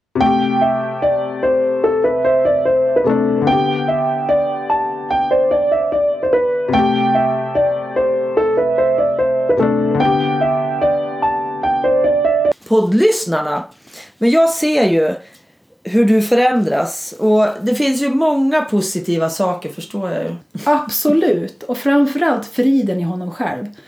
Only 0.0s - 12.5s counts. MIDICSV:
0, 0, Header, 1, 4, 480
1, 0, Start_track
1, 0, Key_signature, 0, "minor"
1, 0, Tempo, 408163
1, 242, Time_signature, 4, 2, 24, 8
1, 14722, End_track
2, 0, Start_track
2, 0, Title_t, "Soft synth lead"
2, 0, Program_c, 0, 80
2, 484, Note_on_c, 0, 79, 86
2, 1636, Note_off_c, 0, 79, 0
2, 2399, Note_on_c, 0, 76, 87
2, 3553, Note_off_c, 0, 76, 0
2, 4323, Note_on_c, 0, 79, 83
2, 5475, Note_off_c, 0, 79, 0
2, 6244, Note_on_c, 0, 74, 90
2, 7396, Note_off_c, 0, 74, 0
2, 8161, Note_on_c, 0, 79, 86
2, 9314, Note_off_c, 0, 79, 0
2, 10081, Note_on_c, 0, 76, 89
2, 11234, Note_off_c, 0, 76, 0
2, 12005, Note_on_c, 0, 79, 85
2, 13156, Note_off_c, 0, 79, 0
2, 13923, Note_on_c, 0, 74, 91
2, 14722, Note_off_c, 0, 74, 0
2, 14722, End_track
3, 0, Start_track
3, 0, Title_t, "Grand piano"
3, 0, Program_c, 1, 0
3, 241, Note_on_c, 1, 79, 108
3, 693, Note_off_c, 1, 79, 0
3, 719, Note_on_c, 1, 76, 72
3, 1172, Note_off_c, 1, 76, 0
3, 1203, Note_on_c, 1, 74, 90
3, 1654, Note_off_c, 1, 74, 0
3, 1679, Note_on_c, 1, 72, 86
3, 2132, Note_off_c, 1, 72, 0
3, 2161, Note_on_c, 1, 69, 91
3, 2367, Note_off_c, 1, 69, 0
3, 2400, Note_on_c, 1, 71, 80
3, 2607, Note_off_c, 1, 71, 0
3, 2641, Note_on_c, 1, 72, 91
3, 2847, Note_off_c, 1, 72, 0
3, 2883, Note_on_c, 1, 74, 83
3, 3088, Note_off_c, 1, 74, 0
3, 3122, Note_on_c, 1, 72, 81
3, 3460, Note_off_c, 1, 72, 0
3, 3482, Note_on_c, 1, 71, 76
3, 3585, Note_off_c, 1, 71, 0
3, 3604, Note_on_c, 1, 69, 81
3, 4054, Note_off_c, 1, 69, 0
3, 4081, Note_on_c, 1, 79, 108
3, 4533, Note_off_c, 1, 79, 0
3, 4563, Note_on_c, 1, 76, 77
3, 5014, Note_off_c, 1, 76, 0
3, 5040, Note_on_c, 1, 74, 92
3, 5492, Note_off_c, 1, 74, 0
3, 5521, Note_on_c, 1, 81, 77
3, 5973, Note_off_c, 1, 81, 0
3, 6003, Note_on_c, 1, 79, 89
3, 6208, Note_off_c, 1, 79, 0
3, 6242, Note_on_c, 1, 72, 77
3, 6448, Note_off_c, 1, 72, 0
3, 6480, Note_on_c, 1, 74, 82
3, 6687, Note_off_c, 1, 74, 0
3, 6721, Note_on_c, 1, 76, 77
3, 6927, Note_off_c, 1, 76, 0
3, 6963, Note_on_c, 1, 74, 82
3, 7301, Note_off_c, 1, 74, 0
3, 7323, Note_on_c, 1, 72, 73
3, 7426, Note_off_c, 1, 72, 0
3, 7441, Note_on_c, 1, 71, 89
3, 7893, Note_off_c, 1, 71, 0
3, 7919, Note_on_c, 1, 79, 113
3, 8372, Note_off_c, 1, 79, 0
3, 8402, Note_on_c, 1, 76, 75
3, 8853, Note_off_c, 1, 76, 0
3, 8881, Note_on_c, 1, 74, 86
3, 9332, Note_off_c, 1, 74, 0
3, 9363, Note_on_c, 1, 72, 83
3, 9814, Note_off_c, 1, 72, 0
3, 9843, Note_on_c, 1, 69, 96
3, 10048, Note_off_c, 1, 69, 0
3, 10080, Note_on_c, 1, 71, 77
3, 10287, Note_off_c, 1, 71, 0
3, 10324, Note_on_c, 1, 72, 86
3, 10529, Note_off_c, 1, 72, 0
3, 10561, Note_on_c, 1, 74, 80
3, 10767, Note_off_c, 1, 74, 0
3, 10801, Note_on_c, 1, 72, 79
3, 11140, Note_off_c, 1, 72, 0
3, 11163, Note_on_c, 1, 71, 78
3, 11265, Note_off_c, 1, 71, 0
3, 11282, Note_on_c, 1, 69, 83
3, 11733, Note_off_c, 1, 69, 0
3, 11761, Note_on_c, 1, 79, 103
3, 12213, Note_off_c, 1, 79, 0
3, 12241, Note_on_c, 1, 76, 80
3, 12692, Note_off_c, 1, 76, 0
3, 12718, Note_on_c, 1, 74, 92
3, 13171, Note_off_c, 1, 74, 0
3, 13201, Note_on_c, 1, 81, 82
3, 13652, Note_off_c, 1, 81, 0
3, 13682, Note_on_c, 1, 79, 86
3, 13888, Note_off_c, 1, 79, 0
3, 13922, Note_on_c, 1, 72, 78
3, 14128, Note_off_c, 1, 72, 0
3, 14160, Note_on_c, 1, 74, 80
3, 14367, Note_off_c, 1, 74, 0
3, 14401, Note_on_c, 1, 76, 79
3, 14607, Note_off_c, 1, 76, 0
3, 14641, Note_on_c, 1, 74, 84
3, 14722, Note_off_c, 1, 74, 0
3, 14722, End_track
4, 0, Start_track
4, 0, Title_t, "Felt piano"
4, 0, Program_c, 2, 0
4, 182, Note_on_c, 2, 48, 63
4, 245, Note_on_c, 2, 57, 62
4, 307, Note_on_c, 2, 67, 74
4, 441, Control_c, 2, 64, 127
4, 3525, Note_off_c, 2, 48, 0
4, 3556, Note_off_c, 2, 57, 0
4, 3576, Note_on_c, 2, 48, 50
4, 3587, Note_off_c, 2, 67, 0
4, 3608, Note_on_c, 2, 57, 46
4, 3639, Note_on_c, 2, 62, 54
4, 4017, Note_on_c, 2, 50, 64
4, 4069, Note_off_c, 2, 48, 0
4, 4078, Note_on_c, 2, 59, 58
4, 4085, Note_off_c, 2, 57, 0
4, 4095, Control_c, 2, 64, 0
4, 4100, Note_off_c, 2, 62, 0
4, 4142, Note_on_c, 2, 67, 73
4, 4336, Control_c, 2, 64, 127
4, 7842, Note_off_c, 2, 50, 0
4, 7860, Note_on_c, 2, 48, 64
4, 7873, Note_off_c, 2, 59, 0
4, 7905, Note_off_c, 2, 67, 0
4, 7923, Note_on_c, 2, 57, 63
4, 7936, Control_c, 2, 64, 0
4, 7985, Note_on_c, 2, 67, 76
4, 8129, Control_c, 2, 64, 127
4, 11204, Note_off_c, 2, 48, 0
4, 11236, Note_off_c, 2, 57, 0
4, 11255, Note_on_c, 2, 48, 49
4, 11267, Note_off_c, 2, 67, 0
4, 11287, Note_on_c, 2, 57, 48
4, 11318, Note_on_c, 2, 62, 57
4, 11695, Note_on_c, 2, 50, 66
4, 11748, Note_off_c, 2, 48, 0
4, 11758, Note_on_c, 2, 59, 55
4, 11764, Note_off_c, 2, 57, 0
4, 11778, Control_c, 2, 64, 0
4, 11780, Note_off_c, 2, 62, 0
4, 11820, Note_on_c, 2, 67, 72
4, 11957, Control_c, 2, 64, 127
4, 14722, Note_off_c, 2, 50, 0
4, 14722, Note_off_c, 2, 59, 0
4, 14722, Note_off_c, 2, 67, 0
4, 14722, End_track
0, 0, End_of_file